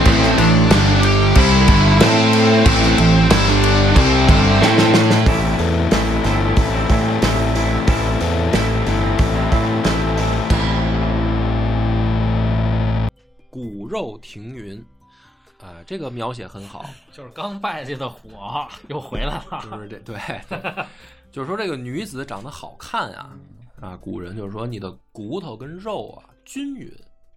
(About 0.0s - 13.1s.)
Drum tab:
CC |x-x-x-x-x-x-x-x-|x-x-x-x-x-x-----|----------------|----------------|
HH |----------------|----------------|o-o-o-o-o-o-o-o-|o-o-o-o-o-o-o-o-|
SD |-o--o-------o---|-o--oo------oooo|----o-o-----o---|----o-------o---|
BD |o-------o-o-----|o-------o-o-----|o-------o-o-----|o-------o-o-----|

CC |x---------------|
HH |----------------|
SD |----------------|
BD |o---------------|